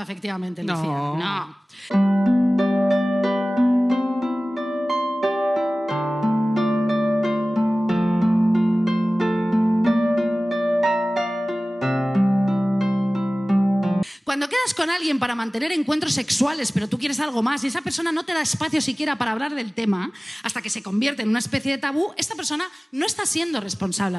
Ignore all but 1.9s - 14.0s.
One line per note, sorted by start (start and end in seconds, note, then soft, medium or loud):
1.90 3.94 G3 medium
1.90 4.12 F4 medium
1.90 3.23 B4 medium
1.90 2.58 D5 medium
2.26 3.56 B3 medium
2.58 3.24 G4 medium
2.58 2.90 D5 medium
2.90 4.56 D5 medium
3.23 5.23 G4 medium
3.23 3.96 B4 medium
3.57 3.96 B3 medium
3.90 6.90 C4 medium
3.90 5.88 C5 medium
4.22 5.56 E4 medium
4.56 5.22 D5 medium
4.89 6.20 C6 medium
5.23 7.58 G4 medium
5.23 6.56 D5 medium
5.56 6.62 E4 medium
5.88 7.93 D3 medium
5.88 7.24 C5 medium
6.23 7.55 A3 medium
6.56 7.23 F4 medium
6.56 6.89 D5 medium
6.89 8.74 D5 medium
7.23 8.54 F4 medium
7.23 8.86 C5 medium
7.56 8.21 A3 medium
7.89 9.89 F3 medium
7.89 9.20 A4 medium
8.21 9.52 A3 medium
8.54 9.19 F4 medium
8.87 10.85 C5 medium
9.20 10.17 F4 medium
9.20 9.90 A4 medium
9.52 9.90 A3 medium
9.84 13.06 A#3 medium
9.84 10.51 D5 medium
10.17 11.48 F4 medium
10.51 11.16 D5 medium
10.83 11.22 E5 medium
10.83 12.23 A#5 medium
11.16 13.01 D5 medium
11.16 11.88 F5 loud
11.48 11.88 F4 medium
11.81 13.87 C3 medium
11.81 13.55 E5 medium
12.15 13.48 G3 medium
12.47 13.14 E4 medium
12.81 14.03 C5 medium
13.15 13.89 E4 medium
13.49 13.87 G3 medium
13.83 14.03 F3 medium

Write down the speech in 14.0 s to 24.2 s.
Cuando quedas con alguien para mantener encuentros sexuales, pero tú quieres algo más y esa persona no te da espacio siquiera para hablar del tema, hasta que se convierte en una especie de tabú, esta persona no está siendo responsable